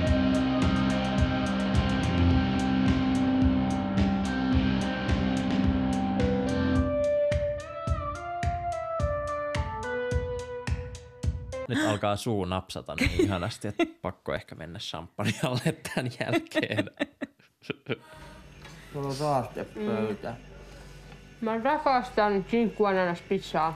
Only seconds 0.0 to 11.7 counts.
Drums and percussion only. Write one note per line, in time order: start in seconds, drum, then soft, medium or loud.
0.07 kick loud
0.07 closed hi-hat medium
0.35 closed hi-hat medium
0.62 kick loud
0.62 snare loud
0.62 closed hi-hat medium
0.76 closed hi-hat soft
0.90 closed hi-hat medium
1.05 closed hi-hat soft
1.18 kick loud
1.18 closed hi-hat medium
1.46 closed hi-hat medium
1.60 closed hi-hat soft
1.74 kick loud
1.74 snare medium
1.74 closed hi-hat loud
1.89 closed hi-hat soft
1.89 high tom medium
2.03 closed hi-hat medium
2.03 mid tom loud
2.18 floor tom medium
2.31 kick loud
2.59 closed hi-hat medium
2.86 kick loud
2.86 snare loud
3.15 closed hi-hat medium
3.42 kick loud
3.71 closed hi-hat medium
3.97 kick loud
3.97 snare medium
4.25 closed hi-hat medium
4.53 kick medium
4.81 closed hi-hat medium
5.08 kick loud
5.08 snare loud
5.37 closed hi-hat medium
5.51 snare medium
5.64 kick loud
5.93 closed hi-hat medium
6.20 kick medium
6.20 snare medium
6.49 closed hi-hat medium
6.75 kick medium
6.75 closed hi-hat medium
7.04 closed hi-hat medium
7.32 finger snap medium
7.32 kick medium
7.32 closed hi-hat medium
7.60 closed hi-hat soft
7.87 kick medium
7.87 closed hi-hat medium
8.15 closed hi-hat soft
8.43 finger snap medium
8.43 kick medium
8.43 closed hi-hat medium
8.72 closed hi-hat medium
9.00 kick medium
9.00 closed hi-hat medium
9.27 closed hi-hat soft
9.55 finger snap medium
9.55 kick medium
9.55 closed hi-hat medium
9.83 closed hi-hat medium
10.11 kick medium
10.11 closed hi-hat medium
10.39 closed hi-hat medium
10.67 finger snap medium
10.67 kick medium
10.67 closed hi-hat medium
10.95 closed hi-hat medium
11.23 kick medium
11.23 closed hi-hat medium
11.52 closed hi-hat soft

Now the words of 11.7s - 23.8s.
Nyt alkaa suu napsata niin ihanasti, että pakko ehkä mennä champagnealle tämän jälkeen. Mulla on saastepöytä. Mä rakastan kinkkuananaspizzaa.